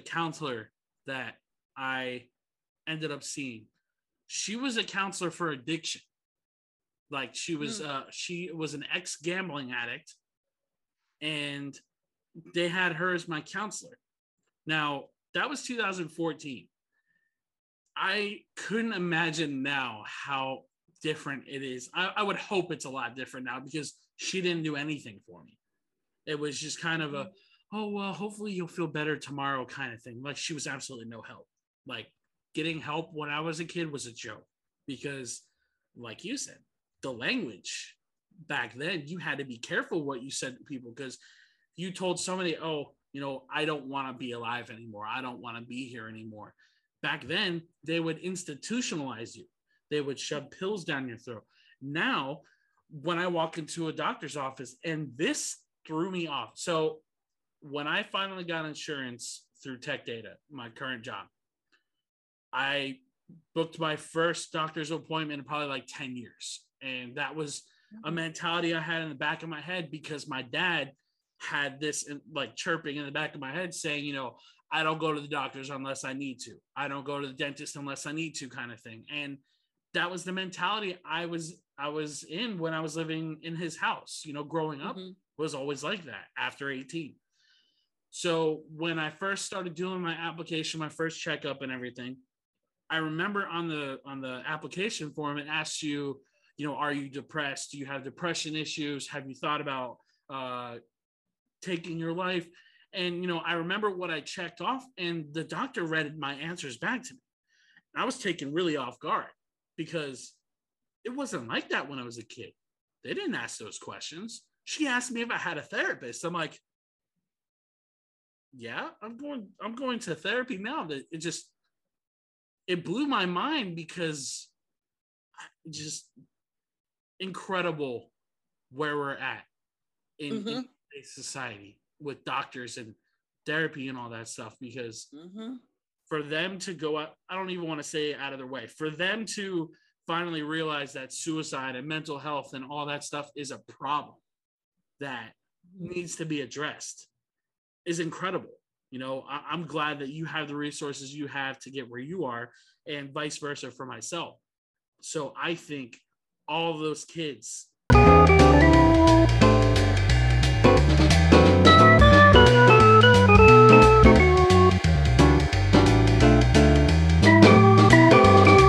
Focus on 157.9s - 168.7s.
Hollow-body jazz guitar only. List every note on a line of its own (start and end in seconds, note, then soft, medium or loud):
158.06 158.24 E3 soft
158.06 158.25 C4 soft
158.06 158.25 D4 medium
158.06 158.25 G#4 medium
158.39 158.90 E3 medium
158.39 158.90 C4 soft
158.39 158.90 D4 soft
158.39 158.90 G#4 medium
159.41 159.92 A3 medium
159.41 159.92 D4 medium
159.41 159.92 G4 medium
159.41 159.92 C5 medium
160.64 160.76 D3 medium
160.64 160.76 C4 medium
160.64 160.76 F#4 medium
160.64 160.76 B4 medium
161.32 161.76 D3 medium
161.32 161.76 C4 medium
161.32 161.77 F#4 medium
161.32 161.77 B4 medium
161.79 161.98 D3 soft
161.79 161.98 C4 soft
161.79 161.98 F#4 medium
161.79 161.98 B4 medium
162.34 162.46 G3 medium
162.34 162.46 B3 medium
162.34 162.46 F#4 medium
162.34 162.46 A4 medium
162.67 162.79 G3 medium
162.67 162.80 B3 medium
162.67 162.80 F#4 medium
162.67 162.80 A4 medium
163.70 163.81 A3 medium
163.70 163.82 C4 medium
163.70 163.82 D#4 medium
164.05 164.16 A3 medium
164.05 164.16 C4 medium
164.05 164.16 D#4 medium
165.19 165.37 E3 medium
165.19 165.38 G3 soft
165.19 165.38 D4 medium
165.19 165.38 F#4 medium
165.74 166.18 E3 soft
165.74 166.18 G3 medium
165.74 166.18 D4 medium
165.74 166.18 F#4 medium
166.21 166.40 A3 medium
166.21 166.40 D4 medium
166.21 166.40 F4 medium
166.55 166.88 A3 soft
166.55 166.89 D4 medium
166.55 166.89 F4 medium
167.44 167.55 A3 medium
167.44 167.55 C4 medium
167.44 167.55 G4 medium
167.44 167.55 B4 medium
168.11 168.55 A3 medium
168.11 168.55 C4 medium
168.11 168.55 G4 medium
168.11 168.56 B4 medium